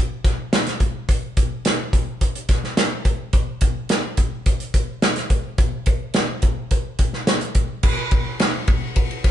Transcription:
0.25 kick, snare, closed hi-hat
0.53 snare, closed hi-hat
0.67 snare, closed hi-hat
0.80 kick, closed hi-hat
1.09 kick, closed hi-hat
1.37 kick, closed hi-hat
1.65 snare, closed hi-hat
1.93 kick, closed hi-hat
2.21 kick, closed hi-hat
2.35 closed hi-hat
2.49 kick, snare, closed hi-hat
2.64 snare
2.77 snare, closed hi-hat
3.05 kick, closed hi-hat
3.33 kick, closed hi-hat
3.61 kick, closed hi-hat
3.89 snare, closed hi-hat
4.17 kick, closed hi-hat
4.46 kick, closed hi-hat
4.60 closed hi-hat
4.74 kick, closed hi-hat
5.02 snare, closed hi-hat
5.16 snare, closed hi-hat
5.30 kick, closed hi-hat
5.58 kick, closed hi-hat
5.86 kick, closed hi-hat
6.14 snare, closed hi-hat
6.42 kick, closed hi-hat
6.71 kick, closed hi-hat
6.99 kick, closed hi-hat
7.13 snare
7.27 snare, closed hi-hat
7.41 closed hi-hat
7.55 kick, closed hi-hat
7.83 kick, crash
8.11 kick, ride
8.40 snare, ride
8.68 kick, ride
8.96 kick, ride
9.11 ride
9.24 kick, snare, ride

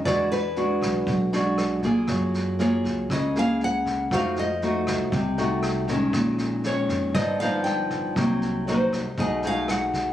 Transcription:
0.05 E2 E3 G#3 D4 F#4 D5, kick, cross-stick, snare
0.32 B4, snare
0.56 G#3 D4 F#4, snare
0.81 B1, kick, cross-stick, snare
1.07 B1 B2, kick, snare
1.33 G#3 D4 F#4, snare
1.58 cross-stick, snare
1.83 A#3 F4 G#4, kick, snare
2.07 F#2 F#3, kick, cross-stick, snare
2.34 snare
2.59 A#3 F4 G#4 C#5, snare
2.85 C#2, kick, snare
3.10 C#2 C#3 D#5, kick, cross-stick, snare
3.36 A#3 G#4 F5, snare
3.61 F#5, snare
3.86 kick, snare
4.11 F2 F3 A3 D#4 F#4 F5, kick, cross-stick, snare
4.36 D#5, snare
4.62 A3 D#4 F#4, snare
4.87 C2, kick, cross-stick, snare
5.12 C2 C3, kick, snare
5.38 A3 D#4 F#4, snare
5.62 cross-stick, snare
5.88 D#3 G#3 C#4, kick, snare
6.13 A#1 A#2, kick, cross-stick, snare
6.38 snare
6.63 D#3 G#3 C#4 C#5, snare
6.89 F2, kick, snare
7.15 G1 G2 F3 B3 D#4 D#5, kick, cross-stick, snare
7.40 F3 B3 D#4 F5, snare
7.64 G5, snare
7.90 kick, snare
8.16 C2 C3 F#3 A#3 D#4, kick, cross-stick, snare
8.42 snare
8.67 F#3 A#3 D#4 C5, snare
8.92 C2, kick, cross-stick, snare
9.17 B1 B2 A3 D#4 G#4 D#5, kick, snare
9.42 A3 D#4 G#4, snare
9.47 F5
9.68 F#5, cross-stick, snare
9.94 kick, snare

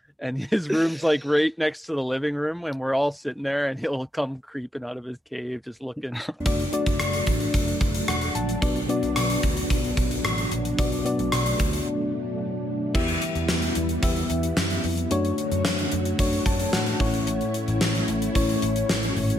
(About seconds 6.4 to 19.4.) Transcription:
Already playing: D4
6.45 F#1 F#3 A3 D4 F#4 D5, kick, closed hi-hat
6.59 closed hi-hat
6.72 A3 D4 F#4 D5, closed hi-hat
6.86 F#1, kick, closed hi-hat
7.00 F#1, cross-stick, closed hi-hat
7.13 closed hi-hat
7.27 A1, kick, closed hi-hat
7.40 closed hi-hat
7.54 F#1, kick, closed hi-hat
7.68 closed hi-hat
7.81 F#1, kick, closed hi-hat
7.94 closed hi-hat
8.08 E1 F#5, cross-stick, closed hi-hat
8.21 closed hi-hat
8.35 A#1 A5, closed hi-hat
8.49 closed hi-hat
8.61 B1 B2 B3 D4 F#4 D5, kick, closed hi-hat
8.76 closed hi-hat
8.88 B3 D4 F#4 D5, closed hi-hat
9.03 B1, closed hi-hat
9.16 B1, cross-stick, closed hi-hat
9.30 closed hi-hat
9.43 D2, kick, closed hi-hat
9.57 closed hi-hat
9.70 B1, kick, closed hi-hat
9.84 closed hi-hat
9.97 B1, kick, closed hi-hat
10.11 closed hi-hat
10.24 A1, cross-stick, closed hi-hat
10.38 closed hi-hat
10.51 A#1, closed hi-hat
10.65 closed hi-hat
10.78 B1 B2 A3 B3 D4 F#4 D5, kick, closed hi-hat
10.92 closed hi-hat
11.05 B3 D4 F#4 D5, closed hi-hat
11.19 B1, closed hi-hat
11.32 B1, cross-stick, closed hi-hat
11.46 closed hi-hat
11.59 D2, kick, closed hi-hat
11.73 closed hi-hat
12.94 E2 E3 G3 B3 E4 G4 E5, kick, crash
13.08 closed hi-hat
13.22 closed hi-hat
13.35 E2, closed hi-hat
13.48 E2, snare
13.62 closed hi-hat
13.75 E2, closed hi-hat
13.89 closed hi-hat
14.02 E2 B3 E4 G4 E5, kick, closed hi-hat
14.16 closed hi-hat
14.30 E2, closed hi-hat
14.43 closed hi-hat
14.57 F#2, snare
14.70 closed hi-hat
14.84 F2, open hi-hat
14.97 closed hi-hat
15.10 F#2 D3 F#3 A3 D4 F#4 C#5, closed hi-hat
15.25 closed hi-hat
15.38 closed hi-hat
15.52 F#2, closed hi-hat
15.65 F#2, snare
15.79 closed hi-hat
15.92 F#2, closed hi-hat
16.05 closed hi-hat
16.19 F#2 A3 D4 F#4 C#5, kick, closed hi-hat
16.33 closed hi-hat
16.46 F#2 A5, kick, closed hi-hat
16.60 closed hi-hat
16.73 A2 F#5, snare
16.86 closed hi-hat
17.00 A1 A2 A3 C#4 E4 C#5, kick, open hi-hat
17.14 closed hi-hat
17.27 closed hi-hat
17.41 closed hi-hat
17.54 closed hi-hat
17.68 A1, closed hi-hat
17.81 snare
17.95 closed hi-hat
18.08 A1, closed hi-hat
18.22 closed hi-hat
18.35 A1 A3 C#4 E4 C#5, kick, closed hi-hat
18.49 closed hi-hat
18.62 A1, closed hi-hat
18.76 closed hi-hat
18.89 A1, snare
19.03 closed hi-hat
19.16 G#1 A2 F#4, open hi-hat
19.30 closed hi-hat

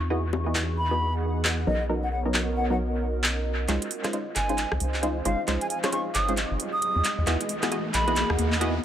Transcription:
Already playing: E2 E3 B3 D#4 F#4 G#4 C#6
0.10 B3 E4 F#4 G#4 D#5
0.33 high bongo
0.43 B3 E4 F#4 G#4 D#5
0.55 B3 E4 F#4 G#4 D#5, clap
0.70 D#5 F#5
0.78 B5
0.91 B3 E4 F#4 G#4 D#5
1.45 B3 E4 F#4 G#4 D#5, clap
1.67 B1 F#3 B3 C#4 D#4 F#4 A#4 D#5
1.80 A#4 C#5
1.89 F#3 B3 C#4 D#4 A#4
2.03 F#5
2.12 F#5
2.25 F#3 B3 C#4 D#4 A#4
2.34 F#3 B3 C#4 D#4 A#4, clap
2.57 F#5
2.70 F#3 B3 C#4 D#4 A#4 F#5
3.24 clap
3.68 C#2 G#3 C4 C#4 D#4 F4 G#4 C5, clap, closed hi-hat, riser
3.82 closed hi-hat
3.91 open hi-hat
4.04 G#3 C#4 D#4 F4 C5, cross-stick, clap, closed hi-hat
4.13 G#3 C#4 D#4 F4 C5, closed hi-hat
4.34 G#1 C5 G#5, clap, open hi-hat
4.49 G#3 C#4 D#4 F4 C5, closed hi-hat
4.58 clap, closed hi-hat
4.65 F5
4.72 C#2, cross-stick
4.80 C#2, open hi-hat
4.94 clap
5.03 G#3 C#4 D#4 F4 C5, closed hi-hat
5.25 G#1 G#3 C#4 D#4 F4 C5 F5, open hi-hat
5.48 C#2 G#3 C#4 D#4 F4 C5, clap, closed hi-hat
5.61 G#5, closed hi-hat
5.70 G#5, open hi-hat
5.83 G#3 C#4 D#4 F4 C5 C#6, cross-stick, clap, closed hi-hat
5.92 G#3 C#4 D#4 F4 C5 C#6, closed hi-hat
6.14 G#1 D#6, clap, open hi-hat
6.29 G#3 C#4 D#4 F4 C5, closed hi-hat
6.37 clap, closed hi-hat
6.51 G#1
6.60 open hi-hat
6.73 D#6
6.82 closed hi-hat
6.96 F2
7.04 E3 B3 D#4 F#4, clap, open hi-hat
7.18 E2
7.27 E2 B3 E4 F#4 G#4 D#5, clap, closed hi-hat
7.41 closed hi-hat
7.49 open hi-hat
7.54 G#4
7.63 B3 E4 F#4 G#4 D#5, cross-stick, clap, closed hi-hat
7.72 B3 E4 F#4 G#4 D#5, closed hi-hat
7.87 F#5
7.94 B1 B5, clap, open hi-hat
8.07 B3 E4 F#4 G#4 D#5, closed hi-hat
8.16 clap, closed hi-hat
8.30 E2, cross-stick
8.39 E2, open hi-hat
8.52 clap
8.61 B3 E4 F#4 G#4 D#5, closed hi-hat

